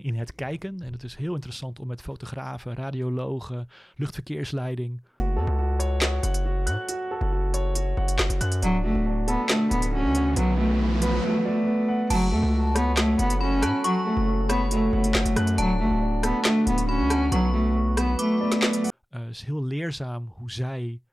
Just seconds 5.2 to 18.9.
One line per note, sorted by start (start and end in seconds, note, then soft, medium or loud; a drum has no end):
5.20 5.38 F#1 loud
5.20 5.57 F#4 medium
5.36 5.47 F#2 loud
5.36 6.45 A4 medium
5.47 6.20 C#2 loud
5.59 6.01 F#4 medium
5.79 6.88 C#5 medium
5.79 closed hi-hat medium
6.01 6.44 F#4 medium
6.01 snare loud
6.01 clap medium
6.01 closed hi-hat loud
6.23 6.68 F#1 loud
6.23 7.32 F#5 medium
6.23 closed hi-hat medium
6.34 closed hi-hat medium
6.46 6.87 F#4 medium
6.67 6.77 A2 loud
6.67 7.75 F#6 medium
6.67 closed hi-hat medium
6.89 7.31 F#4 medium
6.89 closed hi-hat medium
7.11 8.19 A4 medium
7.21 7.94 F#1 loud
7.32 7.75 F#4 medium
7.54 8.63 C#5 medium
7.54 closed hi-hat medium
7.75 8.17 F#4 medium
7.75 closed hi-hat medium
7.97 8.18 F#1 loud
7.97 8.62 F#5 medium
8.08 closed hi-hat medium
8.18 8.29 F#1 loud
8.18 8.62 F#4 medium
8.18 snare loud
8.18 clap medium
8.30 8.40 F#1 loud
8.30 closed hi-hat medium
8.41 8.62 F#2 loud
8.41 8.62 F#6 medium
8.41 closed hi-hat medium
8.52 closed hi-hat medium
8.62 8.86 D1 loud
8.62 8.82 F#3 loud
8.62 9.05 D4 medium
8.62 closed hi-hat medium
8.62 riser medium
8.84 8.95 F#1 loud
8.84 9.04 A3 medium
8.84 9.91 F#4 medium
8.95 9.37 D1 loud
9.06 10.15 D4 medium
9.28 9.47 B3 medium
9.28 10.36 A4 medium
9.28 closed hi-hat medium
9.49 10.36 D3 medium
9.49 9.69 A3 loud
9.49 snare loud
9.49 clap medium
9.49 closed hi-hat loud
9.71 10.05 D1 loud
9.71 9.91 B3 medium
9.71 closed hi-hat medium
9.82 closed hi-hat medium
9.93 10.34 C#4 medium
9.93 10.36 F#4 medium
10.04 10.35 D2 loud
10.15 10.36 F#5 medium
10.15 closed hi-hat medium
10.36 11.20 B1 loud
10.36 10.56 F#3 loud
10.36 10.78 B3 medium
10.36 closed hi-hat medium
10.58 10.78 A3 medium
10.58 11.67 F#4 medium
10.79 11.22 B3 medium
11.02 11.21 B3 medium
11.02 12.10 B4 medium
11.02 closed hi-hat medium
11.23 11.43 A3 medium
11.23 11.65 B3 medium
11.45 12.06 A3 medium
11.45 12.10 D5 medium
11.67 12.10 B3 medium
11.88 12.10 F#5 medium
12.10 12.34 F#1 loud
12.10 15.55 F#3 medium
12.10 12.30 F#3 loud
12.10 15.55 C#4 medium
12.10 12.52 F#4 medium
12.10 15.55 A4 medium
12.10 12.93 A5 loud
12.10 closed hi-hat medium
12.10 crash loud
12.32 12.42 F#2 loud
12.32 12.52 A3 medium
12.32 13.41 A4 medium
12.43 13.16 C#2 loud
12.54 12.96 F#4 medium
12.75 12.95 B3 medium
12.75 13.84 C#5 loud
12.75 cross-stick medium
12.75 closed hi-hat medium
12.97 13.17 A3 loud
12.97 13.40 F#4 medium
12.97 snare loud
12.97 clap medium
12.97 closed hi-hat loud
13.19 13.64 F#1 loud
13.19 13.39 B3 medium
13.19 14.27 F#5 medium
13.19 closed hi-hat medium
13.30 closed hi-hat medium
13.41 13.82 C#4 medium
13.41 13.83 F#4 medium
13.41 13.61 B5 medium
13.62 13.73 A2 loud
13.62 13.83 A5 medium
13.62 14.71 F#6 medium
13.62 cross-stick medium
13.62 closed hi-hat medium
13.84 14.04 F#3 loud
13.84 14.26 F#4 medium
13.84 14.46 C#6 loud
13.84 closed hi-hat medium
14.06 14.25 A3 medium
14.06 15.15 A4 medium
14.17 14.90 F#1 loud
14.28 14.70 F#4 medium
14.49 14.69 B3 medium
14.49 15.58 C#5 loud
14.49 14.70 B5 medium
14.49 cross-stick medium
14.49 closed hi-hat medium
14.71 14.91 A3 medium
14.71 15.13 F#4 medium
14.71 closed hi-hat loud
14.93 15.14 F#1 loud
14.93 15.54 A3 medium
14.93 15.58 F#5 medium
15.04 closed hi-hat medium
15.14 15.25 F#1 loud
15.14 15.58 F#4 medium
15.14 snare loud
15.14 clap loud
15.25 15.36 F#1 loud
15.25 closed hi-hat medium
15.36 15.57 F#2 loud
15.36 15.58 F#6 medium
15.36 cross-stick medium
15.36 closed hi-hat medium
15.47 closed hi-hat medium
15.58 15.81 D1 loud
15.58 17.30 D3 medium
15.58 15.78 F#3 loud
15.58 17.30 A3 medium
15.58 16.00 D4 medium
15.58 17.30 F#4 loud
15.58 16.41 A5 loud
15.58 closed hi-hat medium
15.80 15.90 F#1 loud
15.80 16.00 A3 medium
15.80 16.87 F#4 medium
15.91 16.32 D1 loud
16.02 17.10 D4 medium
16.23 16.43 B3 medium
16.23 17.32 A4 loud
16.23 cross-stick medium
16.23 closed hi-hat medium
16.45 17.32 D3 medium
16.45 16.65 A3 loud
16.45 snare loud
16.45 clap medium
16.45 closed hi-hat loud
16.67 17.01 D1 loud
16.67 16.86 B3 medium
16.67 closed hi-hat medium
16.78 closed hi-hat medium
16.88 17.29 C#4 loud
16.88 17.32 F#4 medium
16.88 17.09 B5 medium
16.99 17.30 D2 loud
17.10 17.32 F#5 medium
17.10 17.31 A5 medium
17.10 cross-stick medium
17.10 closed hi-hat medium
17.32 18.15 B1 loud
17.32 17.52 F#3 loud
17.32 18.90 F#3 medium
17.32 17.74 B3 medium
17.32 18.90 B3 medium
17.32 18.90 D4 medium
17.32 17.93 C#6 medium
17.32 closed hi-hat medium
17.54 17.73 A3 medium
17.54 18.62 F#4 medium
17.75 18.18 B3 medium
17.97 18.17 B3 medium
17.97 18.90 B4 loud
17.97 18.18 B5 medium
17.97 cross-stick medium
17.97 closed hi-hat medium
18.19 18.38 A3 medium
18.19 18.61 B3 medium
18.19 18.90 D6 medium
18.19 closed hi-hat loud
18.41 18.90 A3 medium
18.41 18.90 D5 medium
18.52 snare medium
18.52 closed hi-hat medium
18.62 18.90 B3 medium
18.62 snare loud
18.62 clap medium
18.73 closed hi-hat medium
18.84 18.90 F#5 medium
18.84 open hi-hat medium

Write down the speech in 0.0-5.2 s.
in het kijken. En het is heel interessant om met fotografen, radiologen, luchtverkeersleiding.